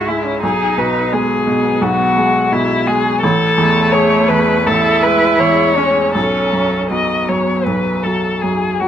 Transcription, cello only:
0.08 0.27 E4 medium
0.25 0.41 C#4 medium
0.42 1.15 D#4 medium
1.13 2.87 B3 medium
3.59 4.68 A3 loud
4.67 5.78 E4 loud
5.77 6.15 C#4 loud
6.16 6.93 C#4 medium
6.92 8.43 B3 medium

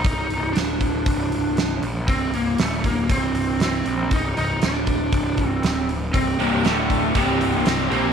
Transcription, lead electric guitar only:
0.00 0.53 D#4 medium
0.53 1.77 D4 medium
2.09 2.35 C4 medium
2.35 2.60 A#3 medium
2.60 2.83 A3 medium
2.86 3.11 A#3 medium
3.11 3.62 C4 medium
3.63 4.14 C4 medium
4.13 4.37 D#4 loud
4.38 4.64 D#4 medium
4.64 5.47 D4 medium
5.47 5.86 C4 medium
6.13 6.39 C4 medium
6.40 6.66 A#3 medium
6.66 7.16 A3 medium
7.17 7.66 C4 medium
7.67 7.90 C4 medium
7.92 8.12 C4 medium

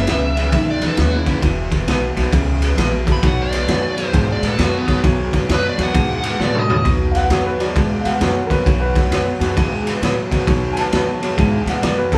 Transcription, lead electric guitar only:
0.00 0.67 E5 medium
0.70 0.83 D5 medium
0.86 0.99 A4 medium
1.01 1.16 F#4 medium
1.16 1.38 E4 medium
3.12 3.25 B5 medium
3.27 3.40 F#5 medium
3.42 4.04 D5 loud
4.04 4.28 C5 loud
4.32 4.45 D5 loud
4.47 4.63 A4 medium
4.63 4.76 F#4 medium
4.78 5.00 B3 loud
5.54 5.66 B4 medium
5.69 5.82 D5 medium
5.83 6.40 F#5 medium
6.44 6.59 D5 loud
6.59 6.86 D#5 medium

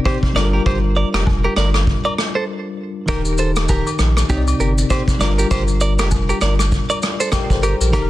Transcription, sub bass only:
0.36 0.60 G1 medium
0.66 1.04 G1 loud
1.14 1.48 F1 medium
1.57 1.95 G1 medium
3.08 3.83 D#1 loud
3.99 4.24 A#1 medium
4.30 4.54 C2 loud
4.60 4.84 G1 loud
5.21 5.45 G1 loud
5.51 6.00 G1 loud
5.99 6.33 F1 medium
6.42 6.80 G1 loud
7.50 7.75 G1 loud
7.81 7.95 A#1 medium
7.93 8.10 D#1 loud

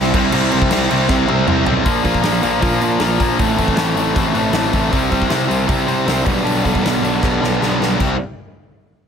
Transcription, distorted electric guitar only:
0.00 0.12 C3 medium
0.00 0.13 G3 medium
0.00 0.13 C4 medium
0.00 0.13 E4 medium
0.14 0.31 C3 loud
0.14 0.31 G3 loud
0.14 0.32 C4 loud
0.14 0.32 E4 loud
0.32 0.50 C3 loud
0.32 0.51 G3 loud
0.32 0.52 C4 loud
0.32 0.52 E4 loud
0.52 0.69 C3 loud
0.52 0.70 G3 medium
0.52 0.70 C4 medium
0.52 0.71 E4 medium
0.70 0.88 C3 medium
0.70 0.88 G3 medium
0.70 0.89 C4 medium
0.70 0.89 E4 loud
0.89 1.08 C3 medium
0.89 1.08 G3 medium
0.89 1.08 C4 medium
0.89 1.09 E4 loud
1.09 1.26 C3 loud
1.09 1.27 G3 medium
1.09 1.27 C4 loud
1.09 1.28 E4 loud
1.27 1.46 C3 medium
1.27 1.47 G3 medium
1.27 1.46 C4 medium
1.27 1.47 E4 loud
1.47 1.64 C3 medium
1.47 1.65 G3 medium
1.47 1.65 C4 medium
1.47 1.66 E4 medium
1.66 1.84 C3 medium
1.66 1.84 G3 loud
1.66 1.85 C4 medium
1.66 1.85 E4 medium
1.85 2.02 A#2 medium
1.85 2.03 F3 medium
1.85 2.03 A#3 loud
1.85 2.03 D4 loud
1.85 2.04 F4 loud
2.03 2.22 A#2 medium
2.03 2.22 F3 medium
2.03 2.22 A#3 medium
2.03 2.22 D4 medium
2.03 2.23 F4 medium
2.23 2.40 A#2 medium
2.23 2.41 F3 medium
2.23 2.41 A#3 medium
2.23 2.41 D4 loud
2.23 2.41 F4 loud
2.41 2.59 A#2 medium
2.41 2.60 F3 medium
2.41 2.59 A#3 medium
2.41 2.60 D4 medium
2.41 2.61 F4 medium
2.60 2.80 A#2 medium
2.60 2.80 F3 medium
2.60 2.80 A#3 medium
2.60 2.81 D4 medium
2.60 2.81 F4 medium
2.81 2.98 A#2 medium
2.81 2.99 F3 medium
2.81 2.99 A#3 loud
2.81 2.99 D4 medium
2.81 3.00 F4 loud
2.99 3.17 A#2 medium
2.99 3.18 F3 medium
2.99 3.18 A#3 medium
2.99 3.18 D4 medium
2.99 3.19 F4 medium
3.19 3.37 A#2 medium
3.19 3.38 F3 medium
3.19 3.38 A#3 medium
3.19 3.38 D4 medium
3.19 3.38 F4 medium
3.38 3.56 A2 medium
3.38 3.57 E3 loud
3.38 3.56 A3 loud
3.38 3.58 C4 medium
3.38 3.58 E4 medium
3.57 3.76 A2 medium
3.57 3.77 E3 medium
3.57 3.77 A3 medium
3.57 3.78 C4 medium
3.57 3.78 E4 medium
3.77 3.96 A2 medium
3.77 3.96 E3 medium
3.77 3.97 A3 loud
3.77 3.97 C4 loud
3.77 3.97 E4 loud
3.97 4.13 A2 medium
3.97 4.13 E3 medium
3.97 4.14 A3 medium
3.97 4.14 C4 medium
3.97 4.15 E4 medium
4.14 4.31 A2 medium
4.14 4.32 E3 medium
4.14 4.33 A3 medium
4.14 4.33 C4 medium
4.14 4.33 E4 medium
4.33 4.52 A2 medium
4.33 4.53 E3 medium
4.33 4.53 A3 medium
4.33 4.53 C4 medium
4.33 4.54 E4 loud
4.53 4.72 A2 medium
4.53 4.72 E3 medium
4.53 4.72 A3 medium
4.53 4.72 C4 medium
4.53 4.73 E4 medium
4.73 4.91 A2 medium
4.73 4.90 E3 medium
4.73 4.90 A3 medium
4.73 4.90 C4 medium
4.73 4.90 E4 medium
4.90 5.08 C3 medium
4.90 5.10 G3 medium
4.90 5.09 C4 loud
4.90 5.09 E4 loud
5.09 5.27 C3 medium
5.09 5.29 G3 medium
5.09 5.29 C4 medium
5.09 5.29 E4 loud
5.28 5.46 C3 loud
5.28 5.47 G3 medium
5.28 5.47 C4 medium
5.28 5.48 E4 loud
5.48 5.66 C3 medium
5.48 5.67 G3 medium
5.48 5.67 C4 medium
5.48 5.67 E4 medium
5.67 5.85 C3 medium
5.67 5.87 G3 medium
5.67 5.87 C4 medium
5.67 5.87 E4 medium
5.87 6.04 C3 medium
5.87 6.05 G3 medium
5.87 6.05 C4 loud
5.87 6.05 E4 loud
6.05 6.23 C3 medium
6.05 6.24 G3 medium
6.05 6.25 C4 medium
6.05 6.25 E4 medium
6.24 6.42 B2 medium
6.24 6.43 G3 medium
6.24 6.43 B3 loud
6.24 6.43 D4 loud
6.44 6.62 B2 medium
6.44 6.61 G3 medium
6.44 6.62 B3 loud
6.44 6.63 D4 medium
6.62 6.80 B2 medium
6.62 6.81 G3 medium
6.62 6.81 B3 medium
6.62 6.82 D4 medium
6.81 7.01 B2 medium
6.81 7.01 G3 medium
6.81 7.02 B3 medium
6.81 7.02 D4 medium
7.02 7.21 B2 medium
7.02 7.21 G3 medium
7.02 7.21 B3 medium
7.02 7.21 D4 medium
7.22 7.40 B2 medium
7.22 7.40 G3 medium
7.22 7.41 B3 medium
7.22 7.41 D4 medium
7.42 7.60 B2 medium
7.42 7.61 G3 medium
7.42 7.61 B3 medium
7.42 7.61 D4 medium
7.61 7.79 B2 medium
7.61 7.78 G3 medium
7.61 7.79 B3 medium
7.61 7.79 D4 medium
7.80 7.98 B2 medium
7.80 7.98 G3 medium
7.80 7.99 B3 medium
7.80 7.99 D4 medium
7.99 8.15 C3 medium
7.99 8.15 G3 medium
7.99 8.15 C4 medium
7.99 8.15 E4 loud

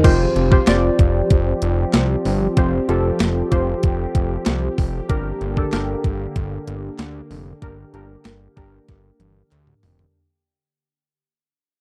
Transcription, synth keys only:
0.04 0.39 F4 medium
0.04 0.40 G4 medium
0.04 0.40 C5 loud
0.51 0.63 F4 medium
0.51 0.64 G4 medium
0.51 0.64 C5 loud
0.67 1.61 F4 medium
0.67 1.62 G4 medium
0.67 1.62 D5 loud
2.57 2.80 F4 medium
2.57 2.81 G4 medium
2.57 2.81 C5 loud
2.89 3.36 F4 medium
2.89 3.36 G4 medium
2.89 3.36 A4 loud
3.51 4.46 F4 medium
3.51 4.46 G4 medium
3.51 4.46 C5 loud
5.09 5.45 D4 medium
5.09 5.45 G4 medium
5.09 5.45 A#4 loud
5.57 5.69 D4 medium
5.57 5.69 G4 medium
5.57 5.69 A4 loud
5.72 6.67 D4 medium
5.72 6.67 G4 medium
5.72 6.67 A#4 medium
7.62 7.86 D4 medium
7.62 7.86 G4 medium
7.62 7.86 A#4 medium
7.94 8.41 D4 medium
7.94 8.41 G4 medium
7.94 8.41 A#4 medium
8.56 9.51 D4 medium
8.56 9.51 G4 medium
8.56 9.51 A#4 medium

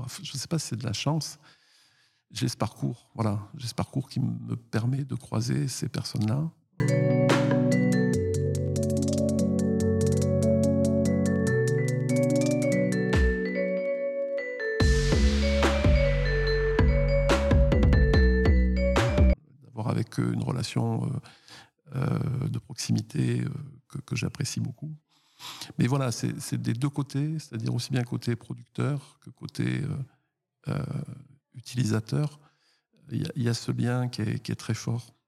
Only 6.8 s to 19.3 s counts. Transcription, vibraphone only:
6.89 7.08 C#5 medium
7.10 7.69 C#5 medium
7.72 7.91 B4 medium
7.93 8.12 A4 medium
8.13 8.43 A4 loud
8.46 8.55 B4 medium
8.76 9.06 C#5 medium
9.07 9.27 D5 medium
9.29 9.38 C#5 medium
9.39 9.58 B4 medium
9.59 9.79 A4 medium
9.80 10.10 A4 medium
10.12 10.21 B4 medium
10.21 10.40 C#5 medium
10.42 11.01 C#5 medium
11.05 11.25 B4 medium
11.26 11.46 A4 medium
11.47 11.77 A4 loud
11.78 11.88 B4 medium
12.10 12.39 C#5 medium
12.41 12.61 D5 medium
12.63 12.72 C#5 medium
12.72 12.92 B4 medium
12.92 13.12 A4 medium
13.13 13.43 A4 medium
13.45 13.55 B4 medium
13.55 13.75 C#5 medium
13.77 14.35 C#5 medium
14.38 14.58 B4 medium
14.60 14.79 A4 medium
14.80 15.10 A4 loud
15.12 15.21 B4 medium
15.42 15.72 C#5 medium
15.74 15.94 D5 medium
15.95 16.05 C#5 medium
16.05 16.25 B4 medium
16.25 16.45 A4 medium
16.47 16.77 A4 medium
16.79 16.88 B4 medium
16.88 17.07 C#5 medium
17.08 17.68 C#5 medium
17.72 17.92 B4 medium
17.93 18.12 A4 medium
18.14 18.44 A4 loud
18.45 18.54 B4 medium
18.76 19.06 C#5 medium
19.08 19.28 D5 medium
19.30 19.33 C#5 medium

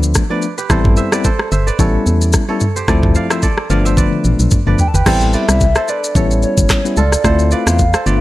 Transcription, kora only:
0.00 0.39 A4 medium
0.00 0.31 B4 medium
0.00 0.30 D5 medium
0.00 0.52 E5 medium
0.30 0.57 B4 medium
0.30 1.12 D5 medium
0.58 2.00 G4 medium
0.58 0.76 B4 medium
0.70 1.25 A4 medium
0.70 0.98 C5 medium
0.97 1.19 C5 medium
0.97 1.51 E5 medium
1.12 1.30 B4 medium
1.12 1.66 D5 medium
1.24 1.79 A4 medium
1.24 1.52 C5 medium
1.52 1.74 C5 medium
1.52 2.55 E5 medium
1.67 2.82 B4 medium
1.67 1.85 D5 medium
1.79 2.49 A4 medium
1.79 2.48 C#5 medium
2.49 2.89 A4 medium
2.49 2.82 C#5 medium
2.76 4.18 G4 medium
2.76 3.31 C5 medium
2.88 3.43 A4 medium
2.88 3.16 D5 medium
3.16 3.42 D5 medium
3.16 3.37 F5 medium
3.31 3.86 C5 medium
3.31 3.76 E5 medium
3.43 4.75 A4 medium
3.43 3.70 D5 medium
3.70 3.97 D5 medium
3.70 3.91 F5 medium
3.85 4.04 C5 medium
3.85 4.89 E5 medium
3.98 4.67 B4 medium
3.98 4.67 D5 medium
4.67 4.94 B4 medium
4.67 5.33 D5 medium
4.94 6.36 G4 medium
4.94 5.13 B4 medium
5.07 5.76 A4 medium
5.07 5.41 C5 medium
5.34 5.82 B4 medium
5.34 5.88 D5 medium
5.76 6.16 A4 medium
5.76 5.95 C5 medium
5.88 7.12 B4 medium
5.88 6.21 D5 medium
6.15 6.97 A4 medium
6.15 7.31 C#5 medium
6.97 8.20 F4 medium
6.97 7.25 A4 medium
7.25 7.94 A4 medium
7.25 7.59 C5 loud
7.52 8.00 B4 medium
7.52 8.06 D5 medium
7.94 8.20 A4 medium
7.94 8.13 C5 medium
8.06 8.20 B4 medium
8.06 8.20 D5 medium

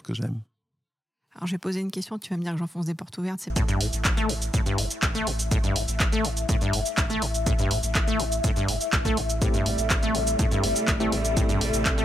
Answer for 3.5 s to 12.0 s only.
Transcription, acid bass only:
3.56 3.63 A2 loud
3.68 3.82 G2 loud
3.81 3.87 A2 medium
4.17 4.31 A3 loud
4.30 4.34 A2 medium
4.54 4.61 A2 loud
4.66 4.80 G2 loud
4.78 4.85 A2 medium
5.15 5.29 A3 loud
5.27 5.31 A2 medium
5.52 5.58 A2 loud
5.64 5.77 G2 loud
5.76 5.83 A2 medium
6.12 6.26 A3 loud
6.25 6.29 A2 medium
6.49 6.56 A2 loud
6.61 6.75 G2 loud
6.73 6.80 A2 medium
7.10 7.24 A3 loud
7.22 7.26 A2 medium
7.46 7.53 A2 loud
7.59 7.72 G2 loud
7.71 7.78 A2 medium
8.07 8.21 A3 loud
8.20 8.24 A2 medium
8.44 8.51 A2 loud
8.56 8.70 G2 loud
8.68 8.75 A2 medium
9.05 9.19 A3 loud
9.17 9.21 A2 medium
9.42 9.48 A2 loud
9.54 9.68 G2 loud
9.66 9.70 A2 medium
10.03 10.16 A3 loud
10.15 10.19 A2 medium
10.39 10.46 A2 loud
10.51 10.65 G2 loud
10.64 10.68 A2 medium
11.00 11.14 A3 loud
11.12 11.16 A2 medium
11.37 11.44 A2 loud
11.49 11.63 G2 loud
11.61 11.65 A2 medium
11.98 12.05 A3 loud

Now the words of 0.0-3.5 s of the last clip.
que j'aime. Alors, j'ai posé une question, tu vas me dire que j'enfonce des portes ouvertes, c'est